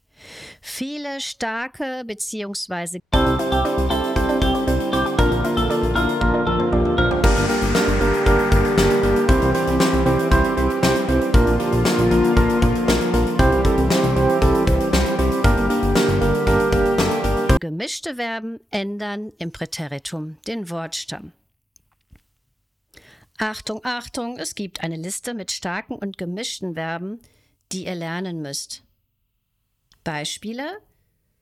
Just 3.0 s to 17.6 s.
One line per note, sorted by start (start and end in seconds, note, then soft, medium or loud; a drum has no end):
3.13 3.25 C2 loud
3.13 7.20 D3 medium
3.13 5.17 G3 medium
3.13 3.34 C4 loud
3.13 5.17 C4 medium
3.13 3.29 D4 medium
3.13 3.34 E4 medium
3.13 5.17 E4 medium
3.13 3.34 G4 medium
3.13 3.35 A4 medium
3.13 3.34 C5 loud
3.13 kick loud
3.13 closed hi-hat medium
3.26 3.38 C2 loud
3.26 closed hi-hat soft
3.39 3.60 C4 medium
3.39 3.55 E4 medium
3.39 3.60 E4 medium
3.39 3.60 G4 medium
3.39 3.60 C5 medium
3.39 closed hi-hat medium
3.52 3.63 C2 medium
3.52 3.63 G4 medium
3.52 closed hi-hat medium
3.65 3.86 C4 medium
3.65 3.80 D4 medium
3.65 3.86 E4 medium
3.65 3.86 G4 medium
3.65 3.86 C5 medium
3.65 closed hi-hat medium
3.78 3.89 C2 loud
3.78 closed hi-hat medium
3.90 4.02 C2 medium
3.90 4.11 C4 medium
3.90 4.06 E4 medium
3.90 4.11 E4 medium
3.90 4.11 G4 medium
3.90 4.27 A4 medium
3.90 4.11 C5 medium
3.90 closed hi-hat medium
4.04 closed hi-hat soft
4.16 4.27 C2 loud
4.16 4.37 C4 loud
4.16 4.37 E4 medium
4.16 4.37 G4 medium
4.16 4.37 C5 loud
4.16 kick medium
4.16 closed hi-hat medium
4.29 4.44 D4 medium
4.29 closed hi-hat soft
4.42 4.53 C2 loud
4.42 4.63 C4 medium
4.42 4.63 E4 medium
4.42 4.63 G4 medium
4.42 4.52 G4 medium
4.42 4.63 C5 medium
4.42 kick medium
4.42 closed hi-hat medium
4.55 4.62 C4 medium
4.55 closed hi-hat soft
4.67 4.79 C2 loud
4.67 4.88 C4 medium
4.67 4.83 D4 medium
4.67 4.88 E4 medium
4.67 4.88 G4 medium
4.67 4.88 C5 medium
4.67 closed hi-hat medium
4.80 closed hi-hat medium
4.93 5.04 C2 medium
4.93 5.14 C4 medium
4.93 5.14 E4 medium
4.93 5.14 G4 medium
4.93 5.04 G4 medium
4.93 5.14 C5 medium
4.93 closed hi-hat medium
5.06 5.13 G4 medium
5.06 closed hi-hat soft
5.18 5.30 A#1 loud
5.18 7.22 F3 medium
5.18 5.39 A#3 loud
5.18 7.22 A#3 medium
5.18 5.39 D4 medium
5.18 5.34 D4 medium
5.18 5.39 F4 loud
5.18 7.22 F4 medium
5.18 5.39 A#4 loud
5.18 5.40 A#4 medium
5.18 kick loud
5.18 closed hi-hat medium
5.32 5.43 A#1 medium
5.32 closed hi-hat soft
5.44 5.65 A#3 medium
5.44 5.65 D4 medium
5.44 5.60 E4 medium
5.44 5.65 F4 medium
5.44 5.65 A#4 medium
5.44 closed hi-hat medium
5.57 5.68 A#1 loud
5.57 5.68 A4 medium
5.57 closed hi-hat medium
5.70 5.91 A#3 medium
5.70 5.91 D4 medium
5.70 5.85 D4 medium
5.70 5.91 F4 medium
5.70 5.91 A4 medium
5.70 closed hi-hat medium
5.83 5.94 A#1 loud
5.83 closed hi-hat soft
5.95 6.07 A#1 loud
5.95 6.16 A#3 medium
5.95 6.16 D4 medium
5.95 6.11 E4 medium
5.95 6.16 F4 medium
5.95 6.16 A#4 medium
5.95 6.32 A#4 medium
5.95 closed hi-hat medium
6.09 closed hi-hat soft
6.21 6.33 A#1 loud
6.21 6.42 A#3 loud
6.21 6.42 D4 medium
6.21 6.42 F4 medium
6.21 6.42 A#4 loud
6.21 kick medium
6.21 high tom medium
6.34 6.49 D4 medium
6.34 high tom soft
6.47 6.58 A#1 medium
6.47 6.68 A#3 medium
6.47 6.68 D4 medium
6.47 6.68 F4 medium
6.47 6.57 A4 medium
6.47 6.68 A#4 medium
6.47 mid tom medium
6.60 6.67 C4 medium
6.60 mid tom medium
6.72 6.84 A#1 loud
6.72 6.93 A#3 medium
6.72 6.93 D4 medium
6.72 6.88 D4 medium
6.72 6.93 F4 medium
6.72 6.93 G4 medium
6.72 mid tom medium
6.85 mid tom medium
6.98 7.09 A#1 loud
6.98 7.19 A#3 medium
6.98 7.19 D4 medium
6.98 7.19 F4 medium
6.98 7.09 A#4 medium
6.98 7.19 C5 medium
6.98 floor tom medium
7.11 7.19 G4 medium
7.11 floor tom medium
7.24 7.35 G1 loud
7.24 9.27 D3 medium
7.24 11.30 G3 medium
7.24 7.45 A#3 loud
7.24 9.27 A#3 medium
7.24 7.45 D4 loud
7.24 7.45 G4 loud
7.24 11.30 G4 medium
7.24 7.45 A#4 loud
7.24 kick loud
7.24 crash medium
7.24 downlifter medium
7.37 7.48 G1 medium
7.37 closed hi-hat medium
7.49 7.70 A#3 medium
7.49 7.70 D4 medium
7.49 7.70 G4 medium
7.49 7.70 A#4 medium
7.49 closed hi-hat medium
7.62 7.73 G1 loud
7.62 closed hi-hat medium
7.75 7.96 A#3 medium
7.75 7.96 D4 medium
7.75 7.96 G4 medium
7.75 7.96 A#4 loud
7.75 snare loud
7.88 7.99 G1 loud
7.88 closed hi-hat medium
8.01 8.12 G1 loud
8.01 8.22 A#3 medium
8.01 8.22 D4 medium
8.01 8.22 G4 medium
8.01 8.22 A#4 loud
8.01 closed hi-hat medium
8.14 closed hi-hat medium
8.26 8.38 G1 loud
8.26 8.47 A#3 loud
8.26 8.47 D4 loud
8.26 8.47 G4 loud
8.26 8.47 A#4 loud
8.26 kick medium
8.26 closed hi-hat medium
8.39 closed hi-hat medium
8.52 8.63 G1 medium
8.52 8.73 A#3 medium
8.52 8.73 D4 medium
8.52 8.73 G4 medium
8.52 8.73 A#4 medium
8.52 kick loud
8.52 closed hi-hat medium
8.65 closed hi-hat soft
8.77 8.89 G1 medium
8.77 8.98 A#3 medium
8.77 8.98 D4 medium
8.77 8.98 G4 medium
8.77 8.98 A#4 loud
8.77 snare loud
8.90 closed hi-hat medium
9.03 9.14 G1 loud
9.03 9.24 A#3 medium
9.03 9.24 D4 medium
9.03 9.24 G4 medium
9.03 9.24 A#4 medium
9.03 closed hi-hat medium
9.16 closed hi-hat medium
9.29 9.40 C2 loud
9.29 11.32 E3 medium
9.29 9.50 C4 loud
9.29 11.32 C4 medium
9.29 9.50 E4 loud
9.29 9.50 G4 loud
9.29 9.50 C5 loud
9.29 kick loud
9.29 closed hi-hat medium
9.42 9.53 C2 loud
9.42 closed hi-hat medium
9.54 9.75 C4 medium
9.54 9.75 E4 medium
9.54 9.75 G4 medium
9.54 9.75 C5 medium
9.54 closed hi-hat medium
9.67 9.79 C2 loud
9.67 closed hi-hat medium
9.80 10.01 C4 medium
9.80 10.01 E4 medium
9.80 10.01 G4 medium
9.80 10.01 C5 loud
9.80 snare loud
9.93 10.04 C2 loud
9.93 closed hi-hat medium
10.06 10.17 C2 loud
10.06 10.27 C4 medium
10.06 10.27 E4 medium
10.06 10.27 G4 medium
10.06 10.27 C5 loud
10.06 closed hi-hat medium
10.19 closed hi-hat medium
10.31 10.43 C2 loud
10.31 10.52 C4 loud
10.31 10.52 E4 loud
10.31 10.52 G4 loud
10.31 10.52 C5 loud
10.31 kick medium
10.31 closed hi-hat medium
10.44 closed hi-hat medium
10.57 10.68 C2 loud
10.57 10.78 C4 medium
10.57 10.78 E4 medium
10.57 10.78 G4 medium
10.57 10.78 C5 medium
10.57 closed hi-hat medium
10.70 closed hi-hat soft
10.83 10.94 C2 loud
10.83 11.04 C4 medium
10.83 11.04 E4 medium
10.83 11.04 G4 medium
10.83 11.04 C5 loud
10.83 snare loud
10.96 closed hi-hat medium
11.08 11.20 C2 medium
11.08 11.29 C4 medium
11.08 11.29 E4 medium
11.08 11.29 G4 medium
11.08 11.29 C5 medium
11.08 closed hi-hat medium
11.21 closed hi-hat medium
11.34 11.45 A#1 loud
11.34 13.37 D3 medium
11.34 13.37 F3 medium
11.34 13.37 A#3 medium
11.34 11.55 A#3 loud
11.34 11.55 D4 loud
11.34 13.37 F4 medium
11.34 11.55 F4 loud
11.34 11.55 A#4 loud
11.34 kick loud
11.34 closed hi-hat medium
11.47 11.58 A#1 loud
11.47 closed hi-hat soft
11.60 11.81 A#3 medium
11.60 11.81 D4 medium
11.60 11.81 F4 medium
11.60 11.81 G4 medium
11.60 closed hi-hat medium
11.72 11.84 A#1 loud
11.72 closed hi-hat medium
11.85 12.06 A#3 medium
11.85 12.06 D4 medium
11.85 12.06 F4 medium
11.85 12.06 A#4 loud
11.85 snare loud
11.98 12.09 A#1 loud
11.98 closed hi-hat medium
12.11 12.22 A#1 loud
12.11 12.32 A#3 medium
12.11 12.32 D4 medium
12.11 12.32 F4 medium
12.11 12.32 A#4 loud
12.11 closed hi-hat medium
12.24 closed hi-hat medium
12.37 12.48 A#1 loud
12.37 12.57 A#3 loud
12.37 12.57 D4 loud
12.37 12.57 F4 loud
12.37 12.57 A#4 loud
12.37 kick medium
12.37 closed hi-hat medium
12.49 closed hi-hat medium
12.62 12.73 A#1 loud
12.62 12.83 A#3 medium
12.62 12.83 D4 medium
12.62 12.83 F4 medium
12.62 12.83 A#4 medium
12.62 kick loud
12.62 closed hi-hat medium
12.75 closed hi-hat medium
12.88 12.99 A#1 loud
12.88 13.09 A#3 medium
12.88 13.09 D4 medium
12.88 13.09 F4 medium
12.88 13.09 A#4 medium
12.88 snare loud
13.01 closed hi-hat medium
13.14 13.25 A#1 loud
13.14 13.34 A#3 medium
13.14 13.34 D4 medium
13.14 13.34 F4 medium
13.14 13.34 A#4 medium
13.14 closed hi-hat medium
13.26 closed hi-hat medium
13.39 13.50 C2 loud
13.39 15.42 E3 medium
13.39 17.45 G3 medium
13.39 15.42 C4 medium
13.39 13.60 C4 loud
13.39 13.60 E4 loud
13.39 17.57 G4 medium
13.39 13.60 G4 loud
13.39 13.60 C5 loud
13.39 kick loud
13.39 closed hi-hat medium
13.52 13.63 C2 loud
13.52 closed hi-hat soft
13.65 13.86 C4 medium
13.65 13.86 E4 medium
13.65 13.86 G4 medium
13.65 13.86 A4 medium
13.65 kick medium
13.65 closed hi-hat medium
13.78 13.89 C2 loud
13.78 closed hi-hat medium
13.90 14.11 C4 medium
13.90 14.11 E4 medium
13.90 14.11 G4 medium
13.90 14.11 C5 loud
13.90 snare loud
14.03 14.15 C2 loud
14.03 closed hi-hat medium
14.16 14.27 C2 loud
14.16 14.37 C4 medium
14.16 14.37 E4 medium
14.16 14.37 G4 medium
14.16 14.37 C5 loud
14.16 closed hi-hat medium
14.29 closed hi-hat medium
14.42 14.53 C2 loud
14.42 14.63 C4 loud
14.42 14.63 E4 medium
14.42 14.63 G4 loud
14.42 14.63 A4 loud
14.42 kick medium
14.42 closed hi-hat medium
14.55 closed hi-hat medium
14.67 14.79 C2 loud
14.67 14.88 C4 medium
14.67 14.88 E4 medium
14.67 14.88 G4 medium
14.67 14.88 C5 medium
14.67 kick loud
14.67 closed hi-hat medium
14.80 closed hi-hat soft
14.93 15.04 C2 loud
14.93 15.14 C4 medium
14.93 15.14 E4 medium
14.93 15.14 G4 medium
14.93 15.14 C5 loud
14.93 snare loud
15.06 closed hi-hat medium
15.19 15.30 C2 loud
15.19 15.39 C4 medium
15.19 15.39 E4 medium
15.19 15.39 G4 medium
15.19 15.39 C5 medium
15.19 closed hi-hat medium
15.32 closed hi-hat medium
15.44 15.56 G1 loud
15.44 17.47 D3 medium
15.44 15.65 A#3 loud
15.44 17.47 A#3 medium
15.44 15.65 D4 loud
15.44 15.65 G4 loud
15.44 15.65 A#4 loud
15.44 kick loud
15.44 closed hi-hat medium
15.57 15.68 G1 loud
15.57 closed hi-hat soft
15.70 15.91 A#3 medium
15.70 15.91 D4 medium
15.70 15.91 G4 medium
15.70 15.91 A#4 medium
15.70 closed hi-hat medium
15.83 15.94 G1 loud
15.83 closed hi-hat medium
15.95 16.16 A#3 medium
15.95 16.16 D4 medium
15.95 16.16 G4 medium
15.95 16.16 A#4 loud
15.95 snare loud
16.08 16.20 G1 loud
16.08 closed hi-hat medium
16.21 16.32 G1 loud
16.21 16.42 A#3 medium
16.21 16.42 D4 medium
16.21 16.42 G4 medium
16.21 16.42 A#4 medium
16.21 closed hi-hat medium
16.34 closed hi-hat medium
16.47 16.58 G1 loud
16.47 16.68 A#3 loud
16.47 16.68 D4 loud
16.47 16.68 G4 loud
16.47 16.68 A#4 loud
16.47 kick medium
16.47 closed hi-hat medium
16.60 closed hi-hat medium
16.72 16.84 G1 medium
16.72 16.93 A#3 medium
16.72 16.93 D4 medium
16.72 16.93 G4 medium
16.72 16.93 A#4 medium
16.72 kick loud
16.72 closed hi-hat medium
16.85 closed hi-hat medium
16.98 17.09 G1 medium
16.98 17.19 A#3 medium
16.98 17.19 D4 medium
16.98 17.19 G4 medium
16.98 17.19 A4 medium
16.98 snare loud
17.11 closed hi-hat medium
17.24 17.35 G1 loud
17.24 17.45 A#3 medium
17.24 17.45 D4 medium
17.24 17.45 G4 medium
17.24 17.45 A#4 medium
17.24 closed hi-hat medium
17.37 closed hi-hat medium
17.49 17.57 C2 loud
17.49 17.57 E3 medium
17.49 17.57 G3 medium
17.49 17.57 C4 loud
17.49 17.57 C4 medium
17.49 17.57 E4 loud
17.49 17.57 G4 loud
17.49 17.57 C5 loud
17.49 kick loud
17.49 closed hi-hat medium